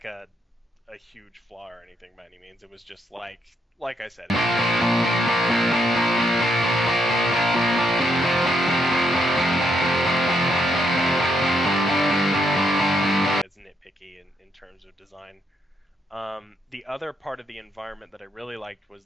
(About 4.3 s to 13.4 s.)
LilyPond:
\new Staff \with { instrumentName = "Distorted electric guitar" } { \clef bass \time 4/4 \key bes \mixolydian \tempo 4 = 132 <bes, f bes>8 <bes, f bes>8 <bes, f bes>8 <bes, f bes>8 <bes, f bes>8 <bes, f bes>8 <bes, f bes>8 <bes, f bes>8 | <bes, f bes>8 <bes, f bes>8 <bes, f bes>8 <bes, f bes>8 <bes, f bes>8 <bes, f bes>8 <bes, f bes>8 <bes, f bes>8 | <f, c f>8 <f, c f>8 <f, c f>8 <f, c f>8 <f, c f>8 <f, c f>8 <f, c f>8 <f, c f>8 | <f, c f>8 <f, c f>8 <f, c f>8 <f, c f>8 <f, c f>8 <f, c f>8 <f, c f>8 <f, c f>8 |
<g, d g>8 <g, d g>8 <g, d g>8 <g, d g>8 <g, d g>8 <g, d g>8 <g, d g>8 <g, d g>8 | }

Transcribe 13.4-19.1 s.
it's nitpicky in, in terms of design. Um, the other part of the environment that I really liked was